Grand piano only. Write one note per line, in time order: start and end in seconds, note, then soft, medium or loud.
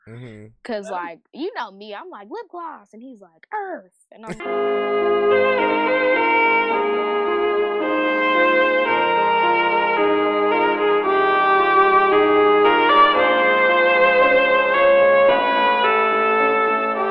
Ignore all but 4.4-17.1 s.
4.45 6.68 G#1 medium
4.74 5.19 G#3 soft
5.01 5.47 F4 soft
5.30 5.75 G#3 soft
5.58 6.04 D#4 soft
5.86 6.32 G#3 soft
6.13 6.59 F4 soft
6.43 6.88 G#3 soft
6.70 7.15 D#2 soft
6.98 7.43 G#3 soft
7.27 7.71 F4 soft
7.53 7.97 G#3 soft
7.80 8.24 D#4 medium
8.07 8.51 G#3 soft
8.35 8.78 F4 soft
8.61 8.89 G#3 soft
8.88 11.01 F2 soft
9.17 9.60 G#3 soft
9.43 9.87 F4 medium
9.71 10.14 G#3 medium
9.98 10.41 D#4 medium
10.25 10.68 G#3 soft
10.53 10.95 F4 soft
10.79 11.21 G#3 soft
11.06 11.48 C3 soft
11.33 11.75 G#3 soft
11.58 12.01 F4 soft
11.85 12.27 G#3 medium
12.12 12.54 D#4 medium
12.38 12.80 G#3 medium
12.64 13.06 F4 medium
12.90 13.16 G#3 soft
13.15 15.24 A#1 medium
13.42 13.84 G#3 soft
13.68 14.10 F4 soft
13.95 14.36 G#3 soft
14.21 14.63 C#4 soft
14.48 14.90 G#3 soft
14.74 15.18 F4 soft
15.01 15.28 G#3 soft
15.28 17.10 A1 medium
15.56 16.01 A3 soft
15.83 16.28 G4 soft
16.12 16.57 A3 soft
16.40 16.85 C#4 soft
16.68 17.10 A3 soft
16.97 17.10 G4 soft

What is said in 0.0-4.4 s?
Mhm. Cause like you know me, I'm like lip gloss, and he's like Earth, and I'm